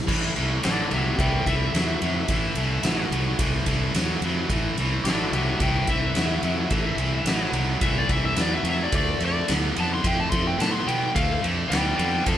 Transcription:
0.07 A1 A2 E3, kick, crash
0.36 C2 A2 E3, ride
0.63 A1 A2 F#3 A4 D5, snare, ride
0.90 C2 A2 F#3 G4 E5, ride
1.18 C2 A2 E3 E5 G5, kick, ride
1.46 C2 A2 E3 E5, kick, ride
1.73 E2 A2 F#3, snare, ride
2.01 F2 A2 F#3, ride
2.28 A1 A2 E3, kick, ride
2.55 C2 A2 E3, ride
2.83 A1 A2 F#3, snare, ride
3.11 C2 A2 F#3, ride
3.39 C2 A2 E3, kick, ride
3.66 C2 A2 E3, kick, ride
3.94 E2 A2 F#3, snare, ride
4.21 F2 A2 F#3, ride
4.50 A1 A2 E3, kick, ride
4.77 C2 A2 E3, ride
5.04 A1 A2 F#3 A4 D5, snare, ride
5.32 C2 A2 F#3 G4 E5, ride
5.60 C2 A2 E3 E5 G5, kick, ride
5.87 C2 A2 E3 E5, kick, ride
6.15 E2 A2 F#3, snare, ride
6.43 F2 A2 F#3, ride
6.70 A1 A2 E3, kick, ride
6.97 C2 A2 E3, ride
7.25 A1 A2 F#3, snare, ride
7.52 C2 A2 F#3, ride
7.81 C2 A2 E3 E5, kick, ride
7.98 D5
8.09 C2 A2 E3 E5, kick, ride
8.25 E5
8.36 E2 A2 F#3, snare, ride
8.42 D5
8.54 E5
8.63 F2 A2 F#3, ride
8.70 E5
8.83 D5
8.91 D2 D3 A3, kick, ride
8.97 D5
9.19 F2 D3 A3, ride
9.25 D5
9.48 D2 D3 B3, snare, ride
9.76 F2 D3 B3, ride
9.80 A5
9.94 C6
10.03 F2 D3 A3 G5, kick, ride
10.20 A5
10.31 F2 D3 A3 C6, kick, ride
10.47 G5
10.59 A2 D3 B3 A5, snare, ride
10.73 C6
10.86 B2 D3 B3 G5, ride
11.15 D2 D3 A3 F5, kick, ride
11.42 F2 D3 A3, ride
11.69 D2 D3 B3 D5 G5, ride
11.73 snare
11.96 F2 D3 B3 D5 G5, ride
12.25 F2 D3 A3 C5 A5, kick, ride

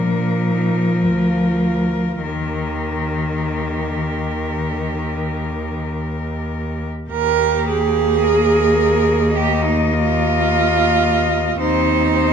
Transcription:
Already playing: A#2 F3 D4 A#4
0.49 D#4
1.06 D2 F4
2.24 D#2 D#3 G4 A#4
7.10 D#2 A#3 G4 A#4
7.68 G#4
8.23 A#4
9.35 G4 D#5
9.64 D#4
9.92 F4
11.59 D#2 C4 D#4 C5
12.13 C5

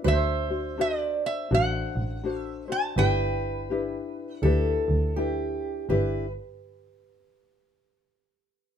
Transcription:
0.04 D2 D4 F#4 A4 C5 E5
0.49 D4 F#4 C5
0.78 D4 F#4 A4 C5 D#5
0.98 D5
1.26 E5
1.51 A1 D4 F#4 A4 C5 F#5
1.96 A1
2.23 D4 F#4 A4 C5
2.37 E5
2.68 D4 F#4 C5 A5
2.96 G1 D4 E4 G4 B4 G5
3.70 D4 E4 G4 B4
4.35 F#5
4.42 D2 D4 E4 G4 A4 B4
4.88 D2
5.16 D4 E4 G4 B4
5.89 G1 D4 E4 G4 B4

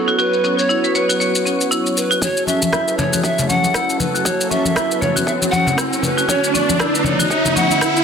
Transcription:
Already playing: F#3 B3 F#4 A4 C#5
0.08 F#4, shaker
0.19 F#4 B4, shaker
0.33 shaker
0.44 C#4, shaker
0.58 C#5, shaker
0.69 E4, shaker
0.84 B4, shaker
0.95 B4 C#5, shaker
1.09 F#4, shaker
1.20 C#5, shaker
1.35 shaker
1.46 C#4, shaker
1.61 shaker
1.71 E4, shaker
1.86 shaker
1.96 B4, shaker
2.11 F#4, shaker
2.22 F#1 F#3 C#4 F#4 G#4 A4 C#5, kick, riser, muted conga, shaker
2.37 shaker
2.47 C#4 E5, muted conga, shaker
2.62 F#2, high conga, shaker
2.73 E4, kick, cross-stick, muted conga, shaker
2.87 B4, shaker
2.98 C#2 C#5, high conga, low conga, shaker
3.13 F#4, muted conga, high conga, shaker
3.23 C#5 E5, kick, shaker
3.38 F#1, muted conga, low conga, shaker
3.48 C#4 F#5, high conga, shaker
3.64 muted conga, shaker
3.74 F#1 E4, kick, cross-stick, shaker
3.89 shaker
3.99 F#1 B4, muted conga, high conga, low conga, shaker
4.14 F#4, shaker
4.25 F#1 F#4 C#5, kick, muted conga, shaker
4.41 shaker
4.50 C#4 E5, muted conga, shaker
4.65 F#2, high conga, shaker
4.76 E4, kick, cross-stick, muted conga, shaker
4.91 B4, shaker
5.01 C#2 C#5, high conga, low conga, shaker
5.16 F#4, muted conga, high conga, shaker
5.26 C#5 E5, kick, shaker
5.42 F#1, muted conga, shaker
5.51 C#4 F#5, high conga, shaker
5.67 muted conga, low conga, shaker
5.78 F#1 E4, kick, cross-stick, shaker
5.93 shaker
6.02 F#1 B4, muted conga, low conga, shaker
6.17 F#4, shaker
6.28 F#1 D3 A3 B3 F#4 C#5, kick, muted conga, shaker
6.44 shaker
6.53 C#4 D5, muted conga, shaker
6.69 F#2, high conga, shaker
6.79 E4, kick, cross-stick, muted conga, shaker
6.94 B4, shaker
7.04 C#2 C#5 D5, high conga, low conga, shaker
7.19 F#4, muted conga, high conga, shaker
7.30 C#5 E5, kick, shaker
7.45 F#1, muted conga, low conga, shaker
7.56 C#4 F#5, high conga, shaker
7.70 muted conga, shaker
7.81 E4, kick, cross-stick, shaker
7.96 shaker

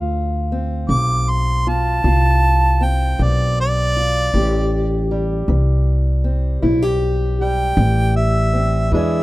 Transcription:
Already playing: D2 D3 F4
0.52 C4
0.89 B1 A3 D6
1.30 C6
1.67 F4 A5
2.04 C2 D3 F4
2.81 C4 G5
3.19 B1 A3
3.23 D5
3.61 D5
3.96 F4
4.34 A1 A2 G4
5.11 G3
5.48 C2 E3
6.24 C4
6.62 B1 A2 E4
6.82 G4
7.41 G3 G5
7.77 A1 E3
8.16 E5
8.54 C4
8.92 E2 E3 G#3 D4 G#4 E5

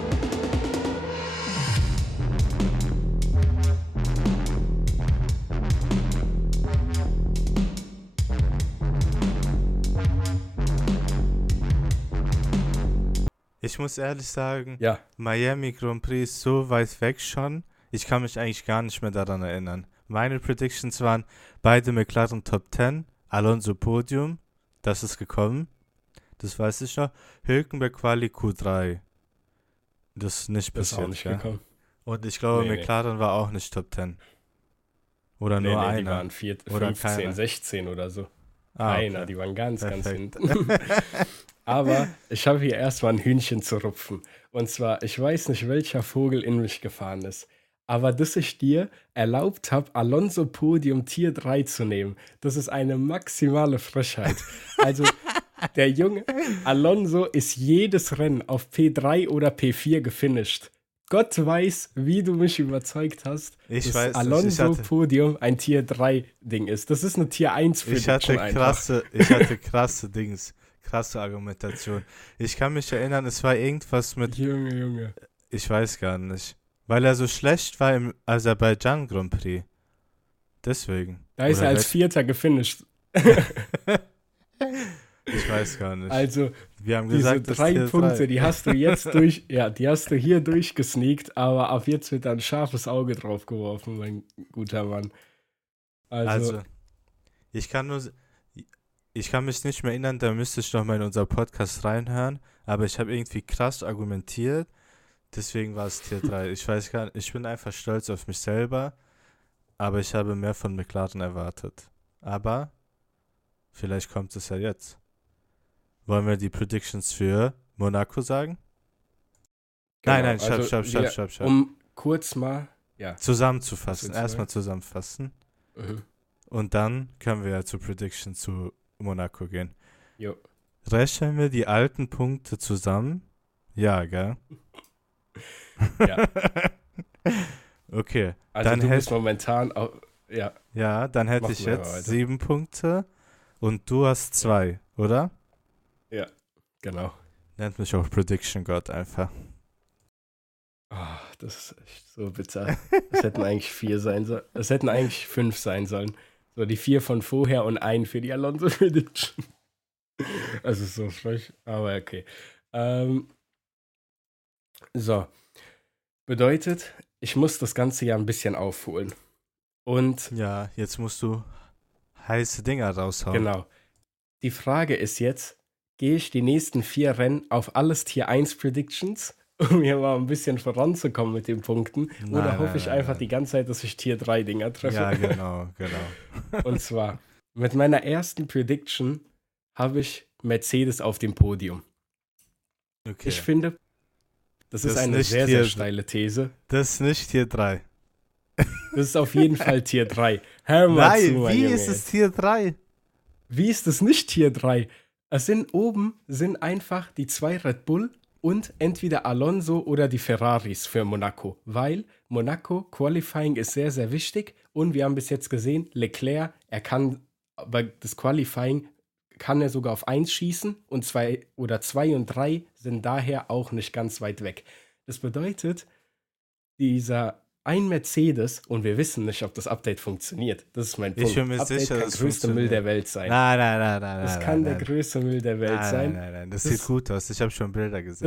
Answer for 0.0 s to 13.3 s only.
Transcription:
Already playing: E2 E3 G3 A3 B4, riser
0.12 kick, snare
0.23 snare
0.32 snare, closed hi-hat
0.43 snare
0.53 kick, snare
0.64 snare
0.74 snare, closed hi-hat
0.85 snare
0.94 reverse cymbal
1.47 high tom
1.57 mid tom
1.68 mid tom
1.77 E1, kick, crash, impact
1.98 kick, closed hi-hat
2.19 E1
2.30 E1
2.39 kick, open hi-hat
2.50 closed hi-hat
2.60 snare
2.81 closed hi-hat
2.92 E1
3.22 closed hi-hat
3.33 E2
3.43 kick
3.63 closed hi-hat
3.95 E1
4.05 open hi-hat
4.16 closed hi-hat
4.26 snare
4.46 closed hi-hat
4.57 E1
4.87 kick, closed hi-hat
4.99 E1
5.08 E1, kick
5.29 kick, closed hi-hat
5.50 E1
5.61 E1
5.70 kick, open hi-hat
5.81 closed hi-hat
5.91 snare
6.12 closed hi-hat
6.23 E1
6.53 closed hi-hat
6.64 E2
6.74 kick
6.94 closed hi-hat
7.05 E1
7.26 E1
7.36 open hi-hat
7.47 E1, closed hi-hat
7.56 snare
7.77 closed hi-hat
8.18 kick, closed hi-hat
8.29 B1
8.39 F#1, kick
8.60 kick, closed hi-hat
8.81 F#1
8.92 F#1
9.01 kick, open hi-hat
9.12 closed hi-hat
9.22 snare
9.43 closed hi-hat
9.54 F#1
9.84 closed hi-hat
9.95 F#2
10.05 kick
10.25 closed hi-hat
10.57 F#1
10.67 open hi-hat
10.78 closed hi-hat
10.88 snare
11.08 closed hi-hat
11.19 F#1
11.50 kick, closed hi-hat
11.61 F#1
11.70 F#1, kick
11.91 kick, closed hi-hat
12.12 F#1
12.23 F#1
12.32 kick, open hi-hat
12.43 closed hi-hat
12.53 snare
12.74 closed hi-hat
12.85 F#1
13.15 closed hi-hat

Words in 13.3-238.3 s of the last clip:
ich muss ehrlich sagen, ja. Miami Grand Prix ist so weit weg schon. Ich kann mich eigentlich gar nicht mehr daran erinnern. Meine Predictions waren beide McLaren Top 10, Alonso Podium, das ist gekommen. Das weiß ich noch. Hülkenberg Quali Q3. Das ist nicht passiert. Das ist auch nicht ja. gekommen. Und ich glaube, nee, McLaren nee. war auch nicht Top 10. Oder nee, nur einer. Die waren 4, oder 15, keiner. 16 oder so. Ah, einer, okay. die waren ganz, Perfekt. ganz hinten. Aber ich habe hier erstmal ein Hühnchen zu rupfen. Und zwar, ich weiß nicht, welcher Vogel in mich gefahren ist. Aber dass ich dir erlaubt habe, Alonso Podium Tier 3 zu nehmen, das ist eine maximale Frechheit. Also, der junge Alonso ist jedes Rennen auf P3 oder P4 gefinisht. Gott weiß, wie du mich überzeugt hast, ich dass weiß, Alonso hatte, Podium ein Tier 3 Ding ist. Das ist eine Tier 1 für ich hatte krasse, Ich hatte krasse Dings krasse Argumentation. Ich kann mich erinnern, es war irgendwas mit. Junge, Junge. Ich weiß gar nicht. Weil er so schlecht war im Aserbaidschan Grand Prix. Deswegen. Da ist er als Vierter gefinisht. ich weiß gar nicht. Also, wir haben gesagt, diese drei Punkte, drei. die hast du jetzt durch, ja, die hast du hier durchgesneakt, aber ab jetzt wird da ein scharfes Auge drauf geworfen, mein guter Mann. Also, also ich kann nur, ich kann mich nicht mehr erinnern, da müsste ich noch mal in unser Podcast reinhören, aber ich habe irgendwie krass argumentiert, deswegen war es Tier 3. Ich weiß gar nicht, ich bin einfach stolz auf mich selber, aber ich habe mehr von McLaren erwartet. Aber vielleicht kommt es ja jetzt. Wollen wir die Predictions für Monaco sagen? Genau, nein, nein, stopp, also stopp, stopp, stopp, stopp. Um kurz mal ja. zusammenzufassen, erstmal zusammenfassen. Mhm. Und dann können wir ja zu Predictions zu Monaco gehen. Jo. Rechnen wir die alten Punkte zusammen? Ja, gell? ja. okay. Also dann du bist momentan auch, ja. Ja, dann hätte ich jetzt sieben Punkte und du hast zwei, oder? Ja, genau. Nennt mich auch Prediction God einfach. Oh, das ist echt so bitter. Es hätten eigentlich vier sein sollen. Es hätten eigentlich fünf sein sollen. So die vier von vorher und ein für die Alonso Prediction. Also so frech, aber okay. Ähm, so. Bedeutet, ich muss das Ganze ja ein bisschen aufholen. Und. Ja, jetzt musst du heiße Dinger raushauen. Genau. Die Frage ist jetzt: Gehe ich die nächsten vier Rennen auf alles Tier 1 Predictions um hier mal ein bisschen voranzukommen mit den Punkten. Nein, oder nein, hoffe ich nein, einfach die ganze Zeit, dass ich Tier 3 Dinger treffe? Ja, genau, genau. Und zwar, mit meiner ersten Prediction habe ich Mercedes auf dem Podium. Okay. Ich finde, das, das ist eine sehr, Tier, sehr steile These. Das ist nicht Tier 3. Das ist auf jeden Fall Tier 3. Hör mal Nein, zu, wie Junge. ist es Tier 3? Wie ist es nicht Tier 3? Es sind oben sind einfach die zwei Red Bull und entweder Alonso oder die Ferraris für Monaco, weil Monaco Qualifying ist sehr, sehr wichtig und wir haben bis jetzt gesehen, Leclerc, er kann bei das Qualifying kann er sogar auf 1 schießen und 2 oder 2 und 3 sind daher auch nicht ganz weit weg. Das bedeutet, dieser ein Mercedes und wir wissen nicht, ob das Update funktioniert. Das ist mein Punkt. Ich bin mir Update sicher, kann das der größte Müll der Welt sein. Nein, nein, nein, nein. Das nein, kann nein, der größte Müll der Welt nein, sein. Nein, nein, nein. Das, Das- sieht gut aus. Ich habe schon Bilder gesehen.